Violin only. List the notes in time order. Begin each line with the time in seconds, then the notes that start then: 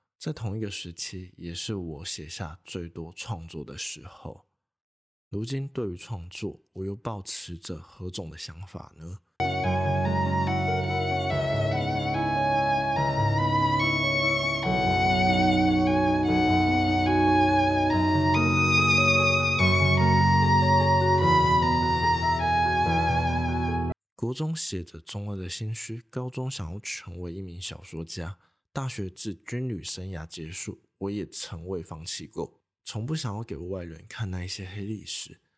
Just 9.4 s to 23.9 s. Already playing: F#5
9.63 G#5
10.05 A#5
10.47 F#5
10.86 F#5
11.30 E5
11.72 F#5
12.14 G#5
12.97 A#5
13.38 B5
13.80 C#6
14.63 F#5
15.86 G#5
16.27 F#5
17.06 G#5
17.90 A#5
18.35 D#6
19.59 C#6
20.00 A#5
21.21 B5
21.63 A#5
22.43 G#5